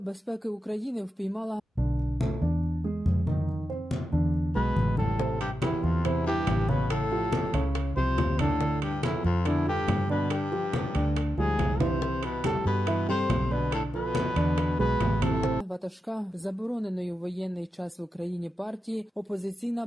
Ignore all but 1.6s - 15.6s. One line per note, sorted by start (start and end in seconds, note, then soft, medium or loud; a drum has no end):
1.77 2.38 B1 medium
1.77 2.13 D3 medium
1.77 2.13 D4 medium
1.77 high conga soft
1.99 high conga soft
2.20 2.38 A3 medium
2.20 2.38 A4 medium
2.20 high conga medium
2.41 3.02 E2 medium
2.41 2.77 D4 medium
2.41 2.77 D5 medium
2.41 high conga soft
2.63 high conga soft
2.84 3.19 G#3 medium
2.84 3.20 G#4 medium
2.84 high conga soft
3.06 4.07 F2 medium
3.06 high conga medium
3.27 3.62 D#3 medium
3.27 3.62 D#4 medium
3.27 high conga medium
3.49 high conga soft
3.70 4.05 C4 medium
3.70 4.05 C5 medium
3.70 high conga soft
3.91 high conga medium
4.12 4.52 E2 medium
4.12 4.48 D3 medium
4.12 4.48 D4 medium
4.12 high conga soft
4.34 high conga soft
4.55 4.75 B1 medium
4.55 4.95 B2 medium
4.55 4.90 G#3 medium
4.55 4.91 G#4 medium
4.55 4.95 B4 loud
4.55 high conga soft
4.76 5.77 A1 medium
4.76 high conga medium
4.97 5.38 A2 medium
4.97 5.15 G3 medium
4.97 5.16 G4 medium
4.97 5.38 A4 loud
4.97 high conga medium
5.19 5.54 C3 medium
5.19 5.55 C4 medium
5.19 5.55 C5 medium
5.19 high bongo medium
5.19 high conga soft
5.40 5.50 G2 medium
5.40 5.51 G4 medium
5.40 high bongo soft
5.40 high conga soft
5.40 high timbale medium
5.62 5.86 E2 medium
5.62 5.97 E3 medium
5.62 5.97 E4 medium
5.62 5.85 E4 medium
5.62 5.97 G4 medium
5.62 high bongo medium
5.62 high conga medium
5.62 high timbale medium
5.62 low timbale medium
5.83 6.43 E2 medium
5.83 6.07 F2 medium
5.83 6.07 F4 medium
5.83 high bongo soft
5.83 high conga soft
6.05 6.26 E2 medium
6.05 6.22 C3 medium
6.05 6.23 C4 medium
6.05 6.26 E4 medium
6.05 6.23 C5 medium
6.05 high bongo medium
6.05 high conga soft
6.05 high timbale medium
6.26 6.71 G2 medium
6.26 6.61 E3 medium
6.26 6.62 E4 medium
6.26 6.71 G4 loud
6.26 6.62 G4 medium
6.26 high conga soft
6.47 7.48 A1 medium
6.47 high bongo soft
6.47 low bongo medium
6.47 high conga medium
6.47 high timbale medium
6.47 low timbale medium
6.69 6.90 B2 medium
6.69 7.04 C#3 medium
6.69 7.04 C#4 medium
6.69 6.90 B4 medium
6.69 7.04 C#5 medium
6.69 high bongo soft
6.69 high conga medium
6.90 7.72 A2 medium
6.90 7.72 A4 loud
6.90 high bongo medium
6.90 high conga soft
6.90 high timbale medium
7.11 7.46 F3 medium
7.11 7.47 F4 medium
7.11 7.47 G4 medium
7.11 high bongo soft
7.11 high conga soft
7.32 high bongo medium
7.32 high conga medium
7.32 high timbale medium
7.32 low timbale medium
7.54 7.93 C#2 medium
7.54 7.89 C#3 medium
7.54 7.89 C#4 medium
7.54 7.89 C#5 medium
7.54 high bongo soft
7.54 high conga soft
7.54 high timbale medium
7.75 high bongo medium
7.75 high conga soft
7.75 high timbale medium
7.96 8.16 C2 medium
7.96 8.41 C3 medium
7.96 8.31 F3 medium
7.96 8.32 F4 medium
7.96 8.32 G4 medium
7.96 8.41 C5 loud
7.96 high conga soft
8.18 9.18 D2 medium
8.18 high bongo soft
8.18 low bongo medium
8.18 high conga medium
8.18 high timbale medium
8.18 low timbale medium
8.39 8.82 A2 medium
8.39 8.57 D3 medium
8.39 8.57 D4 medium
8.39 8.82 A4 loud
8.39 8.57 D5 medium
8.39 high bongo soft
8.39 high conga medium
8.39 high timbale loud
8.61 8.96 D3 medium
8.61 8.96 D4 medium
8.61 8.96 D5 medium
8.61 high bongo medium
8.61 high conga soft
8.82 9.02 G2 medium
8.82 9.02 G4 medium
8.82 high bongo soft
8.82 high conga soft
8.82 high timbale medium
9.03 9.23 E2 medium
9.03 9.38 F3 medium
9.03 9.23 E4 medium
9.03 9.38 F4 medium
9.03 9.38 A4 medium
9.03 high bongo medium
9.03 high conga medium
9.03 high timbale medium
9.03 low timbale medium
9.24 9.84 F2 medium
9.24 9.48 F2 medium
9.24 9.48 F4 medium
9.24 high bongo soft
9.24 high conga soft
9.45 9.67 E2 medium
9.45 9.63 D3 medium
9.45 9.63 D4 medium
9.45 9.68 E4 medium
9.45 9.64 D5 medium
9.45 high bongo medium
9.45 high conga soft
9.45 high timbale medium
9.67 10.07 G2 medium
9.67 10.02 F3 medium
9.67 10.02 F4 medium
9.67 10.07 G4 loud
9.67 10.02 A4 medium
9.67 high conga soft
9.88 10.89 G2 medium
9.88 high bongo soft
9.88 low bongo medium
9.88 high conga medium
9.88 high timbale medium
9.88 low timbale medium
10.09 10.33 B2 medium
10.09 10.44 D3 medium
10.09 10.45 D4 medium
10.09 10.33 B4 medium
10.09 10.45 D5 medium
10.09 high bongo soft
10.30 11.17 G2 medium
10.30 11.17 G4 medium
10.30 high bongo medium
10.30 high conga soft
10.30 high timbale medium
10.52 10.87 F3 medium
10.52 10.87 F4 medium
10.52 10.87 G4 medium
10.52 high bongo soft
10.52 high conga soft
10.73 high bongo medium
10.73 high conga medium
10.73 high timbale medium
10.73 low timbale medium
10.95 11.35 D2 medium
10.95 11.30 D3 medium
10.95 11.30 D4 medium
10.95 11.30 D5 medium
10.95 high bongo soft
10.95 high conga soft
10.95 high timbale medium
11.16 high bongo medium
11.16 high conga soft
11.16 high timbale medium
11.38 11.58 D2 medium
11.38 11.83 G#2 medium
11.38 11.73 F3 medium
11.38 11.73 G3 medium
11.38 11.73 F4 medium
11.38 11.83 G#4 loud
11.38 high conga soft
11.59 12.60 C2 medium
11.59 high bongo soft
11.59 low bongo medium
11.59 high conga medium
11.59 high timbale medium
11.59 low timbale medium
11.80 12.25 C3 medium
11.80 11.98 E3 medium
11.80 11.98 E4 medium
11.80 12.26 C5 loud
11.80 11.98 E5 medium
11.80 high bongo soft
11.80 high conga medium
11.80 high timbale medium
12.01 12.36 E3 medium
12.01 12.37 E4 medium
12.01 12.37 E5 medium
12.01 high bongo medium
12.01 high conga soft
12.23 12.44 B2 medium
12.23 12.45 B4 medium
12.23 high bongo soft
12.23 high conga soft
12.23 high timbale medium
12.44 12.65 A2 medium
12.44 12.79 G3 medium
12.44 12.80 G4 medium
12.44 12.80 A4 medium
12.44 12.65 A4 loud
12.44 high bongo medium
12.44 high conga medium
12.44 high timbale medium
12.44 low timbale medium
12.66 13.26 G2 loud
12.66 13.06 B2 medium
12.66 13.06 B4 medium
12.66 high bongo soft
12.66 high conga soft
12.87 13.04 E3 medium
12.87 13.05 E4 medium
12.87 13.05 E5 medium
12.87 high bongo medium
12.87 high conga soft
12.87 high timbale medium
13.08 13.54 C3 medium
13.08 13.43 G3 medium
13.08 13.43 G4 medium
13.08 13.44 A4 medium
13.08 13.54 C5 loud
13.08 high conga soft
13.29 14.30 B1 medium
13.29 high bongo soft
13.29 low bongo medium
13.29 high conga medium
13.29 high timbale medium
13.29 low timbale medium
13.51 13.73 B2 medium
13.51 13.86 D3 medium
13.51 13.86 D4 medium
13.51 13.73 B4 medium
13.51 13.86 D5 medium
13.51 high bongo soft
13.72 13.83 A2 medium
13.72 13.83 A4 medium
13.72 high bongo medium
13.72 high conga soft
13.72 high timbale medium
13.94 14.76 B2 medium
13.94 14.29 F3 medium
13.94 14.29 F4 medium
13.94 14.29 A4 medium
13.94 14.76 B4 loud
13.94 high bongo soft
13.94 high conga soft
14.15 high bongo medium
14.15 high conga medium
14.15 high timbale medium
14.15 low timbale medium
14.36 14.76 E2 medium
14.36 14.71 D3 medium
14.36 14.71 D4 medium
14.36 14.72 D5 medium
14.36 high bongo soft
14.36 high conga soft
14.36 high timbale medium
14.58 high bongo medium
14.58 high conga soft
14.58 high timbale medium
14.79 14.99 B1 medium
14.79 15.24 B2 medium
14.79 15.14 G#3 medium
14.79 15.14 G#4 medium
14.79 15.14 B4 medium
14.79 15.25 B4 loud
14.79 high conga soft
15.00 15.61 A1 medium
15.00 high bongo soft
15.00 low bongo medium
15.00 high conga medium
15.00 high timbale medium
15.00 low timbale medium
15.22 15.61 A2 medium
15.22 15.39 C3 medium
15.22 15.39 C4 medium
15.22 15.61 A4 loud
15.22 15.40 C5 medium
15.22 high bongo soft
15.22 high conga medium
15.22 high timbale medium
15.43 15.61 C3 medium
15.43 15.61 C4 medium
15.43 15.61 C5 medium
15.43 high bongo medium
15.43 high conga soft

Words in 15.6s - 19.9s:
ватажка забороненої у воєнний час в Україні партії опозиційна